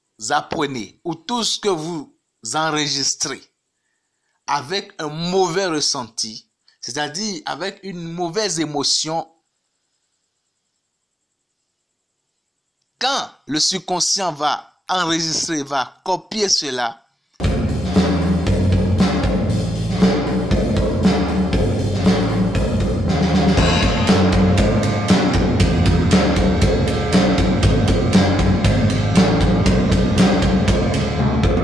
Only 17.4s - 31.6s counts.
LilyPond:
<<
  \new Staff \with { instrumentName = "Fingered electric bass" } { \clef bass \time 4/4 \key e \mixolydian \tempo 4 = 118 d,4 e,4 fis,4 d,8 r8 | a,,4 b,,4 cis,4 d,4 | g,,4 a,,4 b,,4 dis,4 | e,8 r8 fis,4 gis,4 b,4 |
e,4 d,4 cis,4 b,,8 r8 | gis,,8 r8 fis,,4 gis,,4 a,,4 | b,,4 c,4 cis,4 d,4 | }
  \new DrumStaff \with { instrumentName = "Drums" } \drummode { \time 4/4 <hho bd>8 hho16 sn16 <hho sn>8 hho8 <hho bd>8 <hho bd>8 <hho sn>8 <hho bd>8 | hho8 hho16 sn16 <hho sn>8 hho8 <hho bd>8 <hho bd>8 <hho sn>8 hho8 | <hho bd>8 hho16 sn16 <hho sn>8 hho8 <hho bd>8 <hho bd>8 sn16 sn16 sn16 sn16 | <cymc bd>8 <bd cymr>8 <cymr sn>8 <bd cymr>8 <bd cymr>8 cymr8 <cymr sn>8 <bd cymr>8 |
<bd cymr>8 <bd cymr>8 <cymr sn>8 <bd cymr>8 <bd cymr>8 cymr8 <cymr sn>8 <bd cymr>8 | <bd cymr>8 <bd cymr>8 <cymr sn>8 <bd cymr>8 <bd cymr>8 cymr8 <cymr sn>8 <bd cymr>8 | <bd cymr>8 <bd cymr>8 <cymr sn>8 <bd cymr>8 <bd cymr>8 cymr8 tommh8 bd16 tomfh16 | }
>>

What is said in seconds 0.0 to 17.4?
apprenez ou tout ce que vous enregistrez avec un mauvais ressenti, c'est-à-dire avec une mauvaise émotion, quand le subconscient va enregistrer, va copier cela,